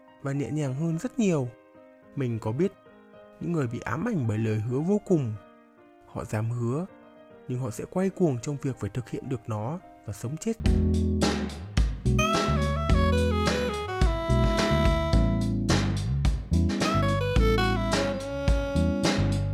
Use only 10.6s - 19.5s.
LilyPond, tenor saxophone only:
\new Staff \with { instrumentName = "Tenor saxophone" } { \time 4/4 \key a \major \tempo 4 = 108 r2 \tuplet 3/2 { r4 e''8~ e''8 cis''8 e''8 } | \tuplet 3/2 { cis''8 b'8 gis'8 b'8 gis'8 fis'8 } e'2~ | e'4 r2 \tuplet 3/2 { e''8 cis''8 b'8 } | \tuplet 3/2 { a'8 fis'8 e'8 cis'8 cis'4~ } cis'2 | }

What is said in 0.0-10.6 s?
và nhẹ nhàng hơn rất nhiều. Mình có biết những người bị ám ảnh bởi lời hứa vô cùng. Họ dám hứa, nhưng họ sẽ quay cuồng trong việc phải thực hiện được nó và sống chết